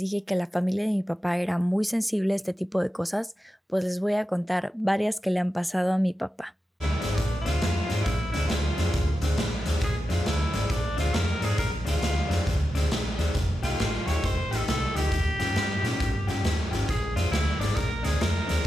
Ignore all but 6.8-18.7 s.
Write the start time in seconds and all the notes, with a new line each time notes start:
Already playing: D2 E4
7.00 G#1 A#2 G#3 C4 D4, snare, closed hi-hat
7.15 A#1 D4, kick, snare, closed hi-hat
7.41 C4 F4
7.45 D2 A#2 G#3 D4, snare, closed hi-hat
7.62 F2, snare, closed hi-hat
7.89 G#2 A#2 G#3 C4 D4, snare, closed hi-hat
8.03 A#1 E4, kick, snare, closed hi-hat
8.32 D2 A#2 G#3 C4 D4 E4, snare, closed hi-hat
8.48 D2 F4, snare, closed hi-hat
8.78 F2 A#2 G#3 C4 D4, snare, closed hi-hat
8.94 D2, kick, snare, closed hi-hat
9.21 D2 A#2 G#3 C4 D4, snare, closed hi-hat
9.37 A#1, snare, closed hi-hat
9.66 D#2 A#2 G#3 C4 D4, snare, closed hi-hat
9.81 A#1 G#4, kick, snare, closed hi-hat
10.09 F2 A#2 G#3 C4 D4 F4, snare, closed hi-hat
10.26 D2 E4, snare, closed hi-hat
10.53 G#1 A#2 G#3 C4 D4, snare, closed hi-hat
10.70 A#1 D4, kick, snare, closed hi-hat
10.97 D2 A#2 G#3 C4 D4 F4, snare, closed hi-hat
11.14 F2 A#4, snare, closed hi-hat
11.41 G#2 A#2 G#3 C4 D4 G#4, snare, closed hi-hat
11.58 A#1 A#4, kick, snare, closed hi-hat
11.85 D2 A#2 G#3 C4 D4 F4, snare, closed hi-hat
12.01 D2, snare, closed hi-hat
12.28 F2 A#2 G#3 C4 D4, snare, closed hi-hat
12.47 D2, kick, snare, closed hi-hat
12.74 D2 A#2 G#3 C4 D4, snare, closed hi-hat
12.90 A#1, snare, closed hi-hat
13.18 D#2 A#2 G#3 C4 D4, snare, closed hi-hat
13.35 F1, kick, snare, closed hi-hat
13.62 C2 F3 A3 D#4 F4 G4, snare, closed hi-hat
13.79 A1, snare, closed hi-hat
14.06 D#2 F3 A3 D#4 G4 C#5, snare, closed hi-hat
14.24 F1 C5, kick, snare, closed hi-hat
14.51 A1 F3 A3 D#4 G4 A4, snare, closed hi-hat
14.68 C2 A4, snare, closed hi-hat
14.95 D2 F3 A3 D#4 G4, snare, closed hi-hat
15.12 D#2, kick, snare, closed hi-hat
15.39 G2 D#3 C#4 F4 G4, snare, closed hi-hat
15.56 G2, snare, closed hi-hat
15.83 A#2 D#3 C#4 F4 G4, snare, closed hi-hat
16.00 G2, kick, snare, closed hi-hat
16.27 G2 D#3 C#4 F4 G4, snare, closed hi-hat
16.43 D#2, snare, closed hi-hat
16.71 G#1 D#3 C#4 F4 G4, snare, closed hi-hat
16.89 A#1 G#4, kick, snare, closed hi-hat
17.15 F2 A#2 G#3 C4 D4 F4, snare, closed hi-hat
17.31 D2 E4, snare, closed hi-hat
17.59 G#1 A#2 G#3 C4 D4, snare, closed hi-hat
17.76 A#1 A#4, kick, snare, closed hi-hat
18.03 D2 A#2 G#3 C4 D4 G#4, snare, closed hi-hat
18.21 F2 A#4, snare, closed hi-hat
18.47 D#2 A#2 G#3 C4 D4, snare, closed hi-hat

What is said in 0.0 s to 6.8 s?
dije que la familia de mi papá era muy sensible a este tipo de cosas? Pues les voy a contar varias que le han pasado a mi papá.